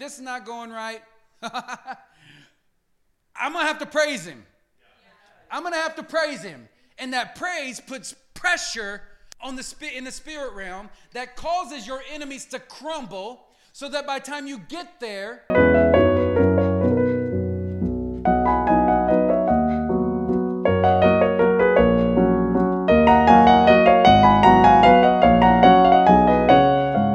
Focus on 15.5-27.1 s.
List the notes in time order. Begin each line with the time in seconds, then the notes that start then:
15.55 E2 G#3 C#4 E4 B4
15.74 E5
15.94 F#2 F#3 B3 D#4 C#5
16.16 B4
16.36 F#2 F#3 C#4 E4 A#4
16.58 C#5
16.81 B2 B3 D#4 B4
16.91 A#4
16.97 B4
17.32 F#2
17.82 B1
18.25 B1 D#5 F#5
18.46 G#5 B5
18.67 F#3 B3 D#4 D#5 G#5
18.88 D#5 F#5
19.08 F#3 B3 D#4 B4 D#5
19.29 C#5 E5
19.48 D#2 D#5 F#5
19.89 F#3 B3 F#4
20.29 F#3 B3 F#4
20.65 F#2 A#4 C#5
20.84 D#5 F#5
21.02 F#3 A#3 F#4 A#4 D#5
21.21 A#4 C#5
21.39 F#3 A#3 F#4 A#4
21.59 G#4 B4
21.76 A#1 A#4 C#5
22.17 F#3 C#4 F#4
22.54 F#3 C#4 F#4
22.88 D#2 A#4 D#5
23.07 F#5 A#5
23.27 F#3 A#3 F#4 F5 G#5
23.47 D#5 F#5
23.67 F#3 A#3 F#4 A#4 D#5
23.86 C#5 F5
24.05 G#1 D#5 F#5
24.23 G#5 B5
24.43 F#3 B3 F#4 F#5 A#5
24.64 F5 G#5
24.83 F#3 B3 F#4 B4 F5
25.03 D#5 F#5
25.22 A#1 C#5 F5
25.42 F#5 A#5
25.63 F#3 C#4 F#4 C#5 F#5
25.85 F5
25.92 D#5 F#5
26.07 B1 F#3 D#4 G#4 D#5 G#5
26.27 B4 D#5
26.49 C#3 C#4 G#4 C#5 F#5
26.94 G#2 C#5 F5